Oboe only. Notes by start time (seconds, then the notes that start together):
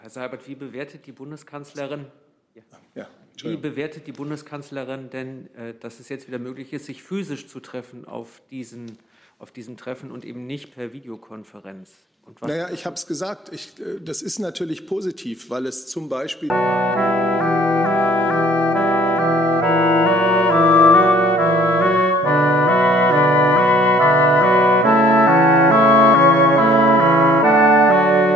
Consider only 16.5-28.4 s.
16.51 F#4
16.96 E4
17.41 G4
17.86 E4
18.31 G4
18.75 E4
19.19 G4
19.62 E4
20.06 F#4
20.50 E4
20.94 F#4
21.38 E4
21.82 F#4
22.25 D4
22.68 F#4
23.12 D4
23.57 F#4
24.00 D4
24.43 F#4
24.84 E4
25.28 C#4
25.72 E4
26.15 C#4
26.57 E4
27.00 C#4
27.44 D4
27.91 F#4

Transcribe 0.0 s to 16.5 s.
Herr Seibert, wie bewertet die Bundeskanzlerin ja. ja Wie bewertet die Bundeskanzlerin denn, äh, dass es jetzt wieder möglich ist, sich physisch zu treffen auf diesen, auf diesem Treffen und eben nicht per Videokonferenz? naja, ich habe es gesagt, ich, äh, das ist natürlich positiv, weil es zum Beispiel